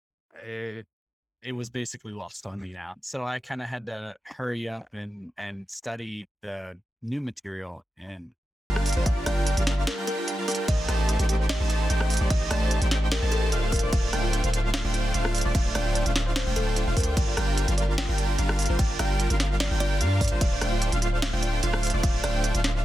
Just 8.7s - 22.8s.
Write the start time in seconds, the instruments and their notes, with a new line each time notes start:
Already playing: 808-style bass G1, supersaw synth G3 D4 F4 A#4 F5, digital synth lead F5
8.76 cross-stick
8.86 synth arpeggio sound A#4, closed hi-hat, open hi-hat
8.93 808-style bass G1, supersaw synth G3 D4 F4 A#4 C5, synth arpeggio sound F4, digital synth lead C5, closed hi-hat
9.06 digital synth lead D5, synth arpeggio sound D5, kalimba F5, kick, closed hi-hat
9.17 synth arpeggio sound F4
9.26 808-style bass G1, supersaw synth G3 D4 F4 A#4 G5, synth arpeggio sound F4, kalimba D5, digital synth lead G5, cross-stick, closed hi-hat
9.47 synth arpeggio sound A#4, closed hi-hat
9.57 808-style bass G1, supersaw synth G3 D4 F4 A#4 F5, synth arpeggio sound F4, digital synth lead F5, closed hi-hat
9.67 synth arpeggio sound D5, snare, closed hi-hat
9.78 synth arpeggio sound F4
9.87 synth arpeggio sound F4, kalimba A#4, snare, closed hi-hat
9.98 supersaw synth G3 D4 F4 A#4 G5, digital synth lead G5
10.07 supersaw synth G3 D4 F4 A#4 G5, kalimba A#4, synth arpeggio sound D5, digital synth lead G5, closed hi-hat
10.18 synth arpeggio sound F4
10.28 synth arpeggio sound F5, closed hi-hat
10.38 supersaw synth G3 D4 F4 A#4 F5, synth arpeggio sound F4, digital synth lead F5
10.48 supersaw synth G3 D4 F4 A#4 G5, kalimba A#4, synth arpeggio sound D5, digital synth lead G5, closed hi-hat, open hi-hat
10.55 synth arpeggio sound A#4, closed hi-hat
10.68 808-style bass A1, supersaw synth A3 D#4 D#5, synth arpeggio sound G4, kalimba D#5, digital synth lead D#5, kick, closed hi-hat, crash
10.79 synth arpeggio sound C5
10.88 808-style bass A1, supersaw synth A3 D#4 G4 C5 A5, digital synth lead A5, cross-stick, closed hi-hat
10.99 synth arpeggio sound G4
11.09 synth arpeggio sound D#5, closed hi-hat
11.19 808-style bass A1, supersaw synth A3 D#4 G4 C5 G5, synth arpeggio sound G4, digital synth lead G5, closed hi-hat
11.29 synth arpeggio sound G4, closed hi-hat
11.40 synth arpeggio sound C5
11.49 kalimba D#5, snare, closed hi-hat, crash
11.60 808-style bass A1, supersaw synth A3 D#4 G4 C5 A5, synth arpeggio sound G4, digital synth lead A5
11.70 synth arpeggio sound D#5, closed hi-hat
11.80 synth arpeggio sound G4
11.90 808-style bass A1, supersaw synth A3 D#4 G4 C5 G5, synth arpeggio sound G4, digital synth lead G5, closed hi-hat
12.01 synth arpeggio sound C5, cross-stick
12.10 closed hi-hat, open hi-hat
12.17 808-style bass A1, supersaw synth A3 D#4 G4 C5 D5, synth arpeggio sound G4, digital synth lead D5, closed hi-hat
12.30 synth arpeggio sound D#5, digital synth lead D#5, kalimba D#5, kick, closed hi-hat, crash
12.41 synth arpeggio sound G4
12.51 808-style bass A1, supersaw synth A3 D#4 G4 C5 A5, synth arpeggio sound G4, kalimba D5, digital synth lead A5, cross-stick, closed hi-hat
12.61 synth arpeggio sound C5
12.71 closed hi-hat
12.82 808-style bass A1, supersaw synth A3 D#4 G4 C5 G5, synth arpeggio sound G4, digital synth lead G5, closed hi-hat
12.91 synth arpeggio sound D#5, snare, closed hi-hat
13.02 synth arpeggio sound G4
13.12 synth arpeggio sound G4, kalimba A#4, snare, closed hi-hat, crash
13.22 808-style bass A1, supersaw synth A3 D#4 G4 C5 A5, synth arpeggio sound C5, digital synth lead A5
13.32 kalimba A4, closed hi-hat
13.42 synth arpeggio sound G4
13.52 808-style bass D1, supersaw synth A3 D4 F4 C5 F5, synth arpeggio sound D#5, digital synth lead F5, closed hi-hat
13.63 synth arpeggio sound G4
13.72 synth arpeggio sound F4, kalimba A#4, kick, closed hi-hat, open hi-hat
13.79 808-style bass D1, supersaw synth A3 D4 F4 C5 D5, synth arpeggio sound C5, digital synth lead D5, closed hi-hat
13.93 808-style bass D1, supersaw synth A3 D4 F4 D5, digital synth lead D5, kalimba F5, kick, closed hi-hat, crash
14.03 synth arpeggio sound F4
14.13 808-style bass D1, supersaw synth A3 D4 F4 C5 G5, synth arpeggio sound D5, digital synth lead G5, cross-stick, closed hi-hat
14.23 synth arpeggio sound F4
14.33 synth arpeggio sound F4, closed hi-hat
14.44 808-style bass D1, supersaw synth A3 D4 F4 C5 F5, synth arpeggio sound C5, digital synth lead F5, closed hi-hat
14.54 closed hi-hat
14.64 synth arpeggio sound F4
14.74 synth arpeggio sound D5, kalimba F5, snare, closed hi-hat, crash
14.84 808-style bass D1, supersaw synth A3 D4 F4 C5 G5, synth arpeggio sound F4, digital synth lead G5
14.94 synth arpeggio sound F4, closed hi-hat
15.05 synth arpeggio sound C5
15.14 808-style bass D1, supersaw synth A3 D4 F4 C5 F5, digital synth lead F5, closed hi-hat
15.25 synth arpeggio sound F4, cross-stick
15.35 synth arpeggio sound D5, closed hi-hat, open hi-hat
15.41 808-style bass D1, supersaw synth A3 D4 F4 C5 D5, synth arpeggio sound F4, digital synth lead D5, closed hi-hat
15.55 supersaw synth A3 D4 F4 C5 D5, synth arpeggio sound F4, digital synth lead D5, kalimba F5, kick, closed hi-hat, crash
15.65 synth arpeggio sound C5
15.75 808-style bass D1, supersaw synth A3 D4 F4 C5 G5, kalimba D5, digital synth lead G5, cross-stick, closed hi-hat
15.86 synth arpeggio sound F4
15.95 synth arpeggio sound D5, closed hi-hat
16.06 808-style bass D1, supersaw synth A3 D4 F4 C5 F5, synth arpeggio sound F4, digital synth lead F5, closed hi-hat
16.16 synth arpeggio sound F4, snare, closed hi-hat
16.26 synth arpeggio sound C5
16.36 kalimba C5, snare, closed hi-hat, crash
16.46 808-style bass D1, supersaw synth A3 D4 F4 C5 G5, synth arpeggio sound F4, digital synth lead G5
16.56 808-style bass D1, supersaw synth A3 D4 F4 C5 G5, kalimba A4, synth arpeggio sound C5, digital synth lead G5, closed hi-hat
16.67 synth arpeggio sound A5
16.76 synth arpeggio sound F4, closed hi-hat
16.87 808-style bass D1, supersaw synth A3 D4 F4 C5 F5, digital synth lead F5
16.97 808-style bass D2, supersaw synth A3 D4 F4 C5 G5, kalimba A#4, synth arpeggio sound C5, digital synth lead G5, kick, closed hi-hat, open hi-hat
17.03 synth arpeggio sound D5, closed hi-hat
17.17 808-style bass G1, supersaw synth G3 D4 F4 A#4 D5, digital synth lead D5, synth arpeggio sound D5, kalimba G5, kick, closed hi-hat, crash
17.28 synth arpeggio sound F4
17.37 808-style bass G1, supersaw synth G3 D4 F4 A#4 G5, synth arpeggio sound F4, digital synth lead G5, cross-stick, closed hi-hat
17.48 synth arpeggio sound A#4
17.57 closed hi-hat
17.68 808-style bass G1, supersaw synth G3 D4 F4 A#4 F5, synth arpeggio sound F4, digital synth lead F5, closed hi-hat
17.78 synth arpeggio sound D5, closed hi-hat
17.88 synth arpeggio sound F4
17.98 synth arpeggio sound F4, kalimba G5, snare, closed hi-hat, crash
18.09 808-style bass G1, supersaw synth G3 D4 F4 A#4 G5, synth arpeggio sound A#4, digital synth lead G5
18.18 closed hi-hat
18.29 synth arpeggio sound F4
18.38 808-style bass G1, supersaw synth G3 D4 F4 A#4 F5, synth arpeggio sound D5, digital synth lead F5, closed hi-hat
18.49 synth arpeggio sound F4, cross-stick
18.59 synth arpeggio sound F4, closed hi-hat, open hi-hat
18.66 808-style bass G1, supersaw synth G3 D4 F4 A#4 C5, synth arpeggio sound A#4, digital synth lead C5, closed hi-hat
18.79 digital synth lead D5, kalimba G5, kick, closed hi-hat, crash
18.90 synth arpeggio sound F4
18.99 808-style bass G1, supersaw synth G3 D4 F4 A#4 G5, synth arpeggio sound D5, kalimba F5, digital synth lead G5, cross-stick, closed hi-hat
19.10 synth arpeggio sound F4
19.20 synth arpeggio sound F4, closed hi-hat
19.30 808-style bass G1, supersaw synth G3 D4 F4 A#4 F5, synth arpeggio sound A#4, digital synth lead F5, closed hi-hat
19.40 snare, closed hi-hat
19.51 synth arpeggio sound F4
19.60 synth arpeggio sound D5, kalimba D5, snare, closed hi-hat, crash
19.71 808-style bass G1, supersaw synth G3 D4 F4 A#4 G5, synth arpeggio sound F4, digital synth lead G5
19.80 synth arpeggio sound F4, kalimba D5, closed hi-hat
19.91 synth arpeggio sound A#4
20.01 808-style bass G2, supersaw synth G3 D4 F4 A#4 F5, digital synth lead F5, closed hi-hat
20.11 synth arpeggio sound F4
20.21 synth arpeggio sound D5, kalimba D5, kick, closed hi-hat, open hi-hat
20.28 808-style bass G1, supersaw synth G3 D4 F4 A#4 C5, synth arpeggio sound F4, digital synth lead C5, closed hi-hat
20.41 808-style bass D1, supersaw synth A3 D4 F4 D5, synth arpeggio sound F4, digital synth lead D5, kalimba F5, kick, closed hi-hat, crash
20.52 synth arpeggio sound C5
20.61 808-style bass D1, supersaw synth A3 D4 F4 C5 G5, digital synth lead G5, cross-stick, closed hi-hat
20.72 synth arpeggio sound F4
20.82 synth arpeggio sound D5, closed hi-hat
20.92 808-style bass D1, supersaw synth A3 D4 F4 C5 F5, synth arpeggio sound F4, digital synth lead F5, closed hi-hat
21.02 synth arpeggio sound F4, closed hi-hat
21.13 synth arpeggio sound C5
21.22 kalimba F5, snare, closed hi-hat, crash
21.33 808-style bass D1, supersaw synth A3 D4 F4 C5 G5, synth arpeggio sound F4, digital synth lead G5
21.43 synth arpeggio sound D5, closed hi-hat
21.53 synth arpeggio sound F4
21.63 808-style bass D1, supersaw synth A3 D4 F4 C5 F5, synth arpeggio sound F4, digital synth lead F5, closed hi-hat
21.74 synth arpeggio sound C5, cross-stick
21.83 closed hi-hat, open hi-hat
21.90 808-style bass D1, supersaw synth A3 D4 F4 C5 D5, synth arpeggio sound F4, digital synth lead D5, closed hi-hat
22.03 808-style bass D1, supersaw synth A3 D4 F4 C5 D5, digital synth lead D5, synth arpeggio sound D5, kalimba F5, kick, closed hi-hat, crash
22.14 synth arpeggio sound F4
22.24 808-style bass D1, supersaw synth A3 D4 F4 C5 G5, synth arpeggio sound F4, kalimba D5, digital synth lead G5, cross-stick, closed hi-hat
22.34 synth arpeggio sound C5
22.44 closed hi-hat
22.55 808-style bass D1, supersaw synth A3 D4 F4 C5 F5, synth arpeggio sound F4, digital synth lead F5, closed hi-hat
22.64 synth arpeggio sound D5, snare, closed hi-hat
22.75 synth arpeggio sound F4